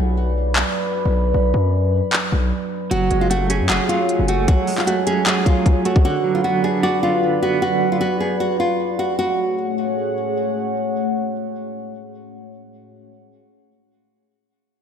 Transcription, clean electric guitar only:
2.91 3.88 F#3 medium
3.11 3.30 G#3 medium
3.30 4.27 A3 medium
3.50 4.48 C#4 medium
3.70 4.68 G#4 loud
3.89 4.47 F#3 medium
4.29 4.86 A3 medium
4.48 5.44 F#3 loud
4.68 5.66 G#3 medium
4.87 5.84 A3 medium
5.07 6.05 C#4 medium
5.27 6.05 G#4 loud
5.45 6.05 F#3 medium
5.85 6.05 A3 medium
6.05 7.02 D3 loud
6.24 7.22 F#3 medium
6.44 7.41 B3 medium
6.64 7.62 D4 medium
6.83 7.81 D5 loud
7.03 8.01 D3 medium
7.43 8.40 B3 medium

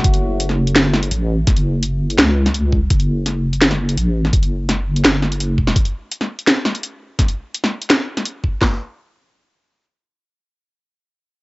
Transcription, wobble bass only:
0.04 1.10 F#1 loud
1.11 1.46 A1 loud
1.47 2.17 F#1 medium
2.18 2.89 C#2 medium
2.90 3.96 F#1 medium
3.97 4.31 A1 loud
4.33 5.03 F#1 medium
5.04 5.54 F#1 loud
5.54 5.74 F1 loud

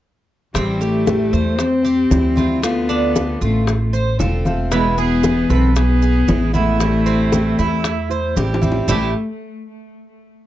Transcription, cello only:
0.54 0.82 G3 medium
0.81 1.60 A3 loud
1.59 2.63 C4 loud
2.64 3.38 B3 medium
3.44 3.91 A3 medium
4.73 4.97 G#3 medium
4.98 5.52 B3 loud
5.51 5.76 C4 loud
5.78 6.51 B3 loud
6.56 8.59 A3 loud
8.89 9.13 A3 medium

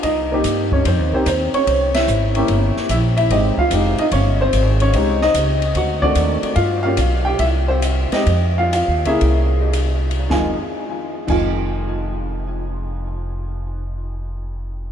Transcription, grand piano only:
0.03 0.32 D#4 medium
0.03 0.74 D#5 medium
0.32 0.83 A#3 medium
0.32 0.83 C4 medium
0.32 0.84 D#4 medium
0.32 0.84 G4 medium
0.73 0.86 C#4 medium
0.73 0.86 C#5 medium
0.86 1.12 C4 medium
0.86 1.13 C5 medium
1.13 1.25 A#3 medium
1.13 1.25 C4 medium
1.13 1.26 D#4 medium
1.13 1.26 G4 medium
1.13 1.19 C5 medium
1.27 1.53 C4 medium
1.27 1.52 C5 medium
1.54 1.93 C#4 medium
1.54 1.96 C#5 loud
1.95 2.35 E4 medium
1.95 2.72 E5 loud
2.35 2.87 A#3 medium
2.35 2.87 C#4 medium
2.35 2.88 E4 medium
2.35 2.88 G4 medium
2.90 2.98 E4 medium
2.90 2.96 E5 medium
3.17 3.30 E4 medium
3.17 3.31 E5 loud
3.30 3.55 G#3 medium
3.30 3.55 C4 medium
3.30 3.56 D#4 medium
3.30 3.56 G4 medium
3.30 3.38 D#5 loud
3.59 3.97 F4 medium
3.59 3.96 F5 loud
3.72 3.96 G#3 medium
3.72 3.96 C4 medium
3.72 3.97 D#4 medium
3.72 3.97 G4 medium
3.99 4.05 D#4 medium
3.99 4.04 D#5 loud
4.12 4.38 C#4 medium
4.12 4.41 C#5 loud
4.41 4.79 C4 medium
4.41 4.82 C5 loud
4.82 5.19 C#4 medium
4.82 5.19 C#5 loud
4.94 5.19 G#3 medium
4.94 5.19 C4 medium
4.94 5.19 D#4 medium
4.94 5.20 G4 medium
5.22 5.60 D#4 medium
5.22 5.60 D#5 loud
5.77 6.03 F#4 medium
5.77 6.40 F#5 medium
6.02 6.55 D#3 medium
6.02 6.54 A3 medium
6.02 6.54 C4 medium
6.02 6.54 D4 medium
6.02 6.55 F#4 medium
6.02 6.53 D5 loud
6.56 6.83 F4 medium
6.56 6.81 F5 loud
6.83 6.97 A#3 medium
6.83 6.97 C#4 medium
6.83 7.23 F4 medium
6.83 6.98 G4 medium
6.83 7.26 F5 loud
7.25 7.39 G4 medium
7.25 7.40 G5 medium
7.39 7.48 E4 medium
7.39 7.46 E5 loud
7.68 8.10 C4 medium
7.68 8.14 C5 loud
8.12 8.26 G#3 medium
8.12 8.26 C4 medium
8.12 8.26 D#4 medium
8.12 8.27 G4 medium
8.12 8.60 D#5 medium
8.58 8.73 F4 medium
8.58 8.72 F5 medium
8.73 9.04 F4 medium
8.73 9.07 F5 medium
9.06 9.71 A#3 medium
9.06 9.71 C#4 medium
9.06 9.72 E4 medium
9.06 9.72 G#4 medium
9.06 10.08 E5 medium
10.29 10.54 F2 medium
10.29 10.54 D#3 medium
10.29 10.55 G#3 medium
10.29 10.55 F4 medium
10.29 10.53 G#5 medium
11.27 14.91 F2 medium
11.27 14.91 D#3 medium
11.27 14.91 G#3 medium
11.27 14.91 F4 medium
11.27 14.91 G#5 medium

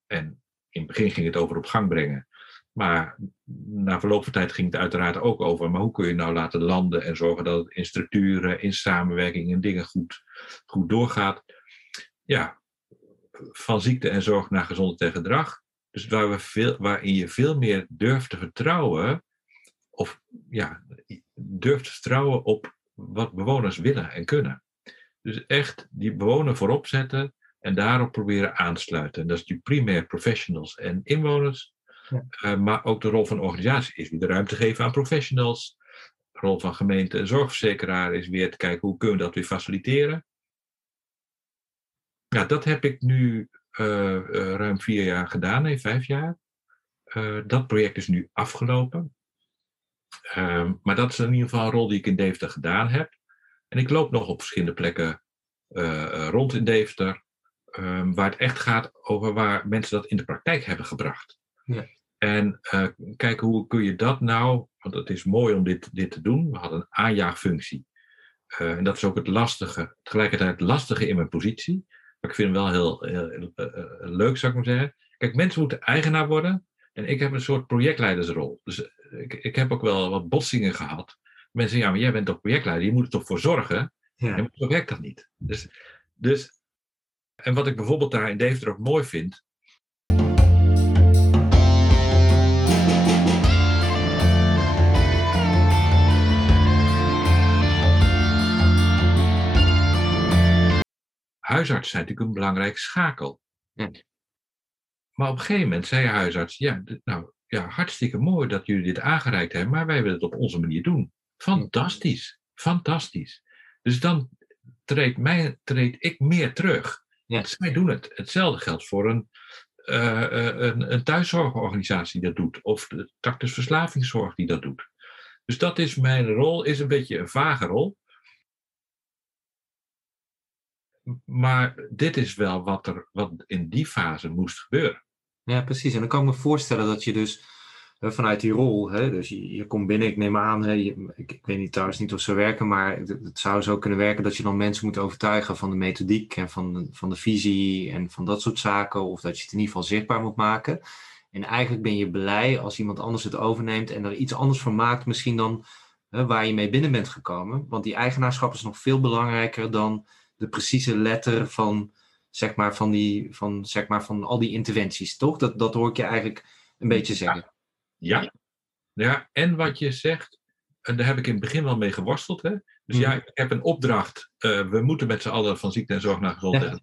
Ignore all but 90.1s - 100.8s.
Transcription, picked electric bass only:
91.53 91.88 C3 medium
91.91 92.63 C3 medium
92.68 93.40 F2 medium
93.44 93.79 D2 medium
94.01 94.21 A1 medium
94.21 94.56 F2 medium
94.58 94.94 D2 medium
94.96 95.14 C2 medium
95.35 95.52 F2 medium
95.73 96.08 D2 medium
96.30 96.48 D2 medium
96.49 96.85 D2 loud
97.07 97.24 D3 medium
97.26 97.43 D3 medium
97.64 97.82 D2 medium
98.02 98.38 D2 medium
99.17 99.52 D3 medium
99.55 99.91 D2 medium
100.11 100.32 A1 medium
100.32 100.67 F2 medium
100.69 100.82 D2 medium

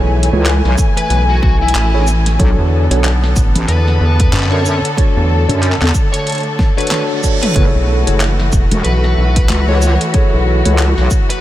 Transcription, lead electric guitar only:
0.97 1.21 B4 medium
1.29 1.38 F#4 medium
1.42 1.55 F#4 medium
1.62 2.07 E4 medium
3.68 4.48 B4 medium
4.51 4.60 C#5 medium
4.64 4.77 C#5 medium
6.13 6.37 C#5 medium
6.78 7.02 B4 medium
7.42 7.63 B4 medium
8.84 9.64 B4 medium
9.69 9.77 C#5 medium
9.81 9.93 C#5 medium
11.30 11.41 B4 medium

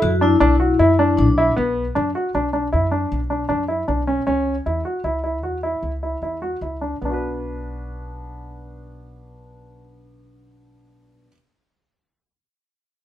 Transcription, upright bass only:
0.02 0.34 F#2 loud
0.41 0.72 B1 medium
0.79 1.20 F#2 medium
1.18 1.50 B1 medium
1.58 1.89 B1 medium
1.96 2.11 F#2 medium
2.34 2.75 B1 medium
2.73 3.04 F#2 medium
3.12 3.43 B1 medium
3.50 3.81 F#2 medium
3.88 4.20 B1 medium
4.27 4.59 C#2 medium
4.66 4.82 E2 medium
5.04 5.44 C#2 medium
5.44 5.75 E2 medium
5.83 6.15 C#2 medium
6.22 6.54 E2 medium
6.61 6.94 C#2 medium
7.02 11.27 B1 medium

